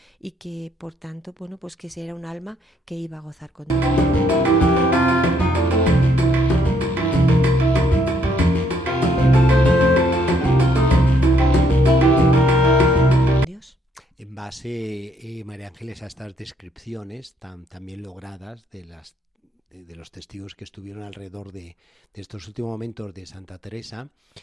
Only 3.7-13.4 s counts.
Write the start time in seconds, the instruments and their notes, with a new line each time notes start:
Already playing: upright bass C2, grand piano E3 E4
3.82 baritone saxophone G2, tenor saxophone C4, high conga, high timbale, claves, maracas
3.98 grand piano G3 G4, high bongo, high conga, short guiro, maracas
4.13 upright bass G2, grand piano A#3 A#4, high bongo, short guiro, maracas
4.28 baritone saxophone C3, tenor saxophone E4, high bongo, high conga, high timbale, long guiro, maracas
4.44 baritone saxophone E3, grand piano E3 E4, tenor saxophone G4, high bongo, high conga, high timbale, claves, maracas
4.60 upright bass F2, baritone saxophone E3, tenor saxophone G4, high bongo, low bongo, high conga, short guiro, maracas
4.76 grand piano C4 C5, high bongo, high timbale, short guiro, maracas
4.92 baritone saxophone C3, tenor saxophone F4, high bongo, high conga, high timbale, long guiro, claves, maracas
5.08 grand piano F4 F5, high conga, high timbale, maracas
5.23 grand piano C4 C5, high bongo, high conga, high timbale, short guiro, claves, maracas
5.39 upright bass F2, baritone saxophone C3, tenor saxophone D#4, grand piano F4 F5, high bongo, short guiro, maracas
5.55 baritone saxophone A2, tenor saxophone D4, high bongo, high conga, high timbale, long guiro, maracas
5.71 baritone saxophone A2, grand piano A3 A4, tenor saxophone C4, high bongo, high conga, high timbale, maracas
5.86 upright bass C2, grand piano C4 C5, high bongo, low bongo, high conga, high timbale, short guiro, claves, maracas
6.02 high bongo, high conga, short guiro, maracas
6.18 grand piano E3 E4, high bongo, high conga, high timbale, long guiro, maracas
6.34 high conga, high timbale, claves
6.49 grand piano G3 G4, high bongo, high conga, short guiro, maracas
6.65 upright bass G2, grand piano A#3 A#4, high bongo, short guiro, maracas
6.80 high bongo, high conga, high timbale, long guiro, maracas
6.97 grand piano E3 E4, high bongo, high conga, high timbale, claves
7.12 upright bass C2, high bongo, low bongo, high conga, short guiro, maracas
7.28 grand piano A#3 A#4, high bongo, high conga, high timbale, short guiro, maracas
7.43 high bongo, high conga, high timbale, long guiro, claves, maracas
7.60 grand piano E4 E5, high conga, high timbale
7.75 grand piano A#3 A#4, high bongo, high conga, high timbale, short guiro, claves, maracas
7.91 upright bass G2, grand piano E4 E5, high bongo, short guiro, maracas
8.07 high bongo, high conga, high timbale, long guiro, maracas
8.23 upright bass G2, grand piano G3 G4, high bongo, high conga, high timbale
8.38 upright bass F2, grand piano A#3 A#4, high bongo, low bongo, high conga, high timbale, short guiro, claves, maracas
8.55 high bongo, high conga, short guiro, maracas
8.70 grand piano F3 F4, high bongo, high conga, high timbale, long guiro, maracas
8.86 baritone saxophone C3, tenor saxophone F4, high conga, high timbale, claves
9.02 grand piano A3 A4, high bongo, high conga, short guiro, maracas
9.17 upright bass C2, grand piano C4 C5, high bongo, short guiro, maracas
9.33 baritone saxophone F3, tenor saxophone A4, high bongo, high timbale, long guiro, maracas
9.49 grand piano F3 F4, baritone saxophone A3, tenor saxophone C5, high bongo, high conga, high timbale, claves, maracas
9.65 upright bass F2, baritone saxophone A3, tenor saxophone C5, high bongo, low bongo, high conga, short guiro, maracas
9.81 grand piano C4 C5, high bongo, high conga, high timbale, short guiro, maracas
9.96 baritone saxophone F3, tenor saxophone A4, high bongo, high conga, high timbale, long guiro, claves, maracas
10.12 grand piano F4 F5, high conga, high timbale, maracas
10.28 grand piano C4 C5, high bongo, high conga, high timbale, short guiro, claves, maracas
10.40 upright bass C2, baritone saxophone D3, tenor saxophone F#4, short guiro, maracas
10.44 baritone saxophone D#3, grand piano F4 F5, tenor saxophone G4, high bongo
10.59 baritone saxophone C3, tenor saxophone F4, high bongo, high conga, high timbale, long guiro, maracas
10.75 baritone saxophone C3, grand piano A3 A4, tenor saxophone D#4, high bongo, high conga, high timbale, maracas
10.91 upright bass C2, grand piano C4 C5, high bongo, low bongo, high conga, high timbale, short guiro, claves, maracas
11.07 high bongo, high conga, short guiro, maracas
11.22 grand piano E3 E4, high bongo, high conga, high timbale, long guiro, maracas
11.38 baritone saxophone G2, tenor saxophone C4, high conga, high timbale, claves
11.54 grand piano G3 G4, high bongo, high conga, short guiro, maracas
11.69 upright bass C2, grand piano A#3 A#4, high bongo, short guiro, maracas
11.85 baritone saxophone C3, tenor saxophone E4, high bongo, high conga, high timbale, long guiro, maracas
12.01 grand piano E3 E4, baritone saxophone E3, tenor saxophone G4, high bongo, high conga, high timbale, claves
12.16 upright bass C2, high bongo, low bongo, high conga, short guiro, maracas
12.33 baritone saxophone G3, grand piano A#3 A#4, tenor saxophone A#4, high bongo, high conga, high timbale, short guiro, maracas
12.48 high bongo, high conga, high timbale, long guiro, claves, maracas
12.64 grand piano E4 E5, high conga, high timbale
12.80 grand piano A#3 A#4, high bongo, high conga, high timbale, short guiro, claves, maracas
12.95 upright bass C2, grand piano E4 E5, high bongo, short guiro, maracas
13.11 high bongo, high conga, high timbale, long guiro, maracas
13.27 grand piano G3 G4, high bongo, high conga, high timbale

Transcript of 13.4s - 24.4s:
Dios. En base, eh, María Ángeles, a estas descripciones tan, también logradas de las de, los testigos que estuvieron alrededor de, de, estos últimos momentos de Santa Teresa,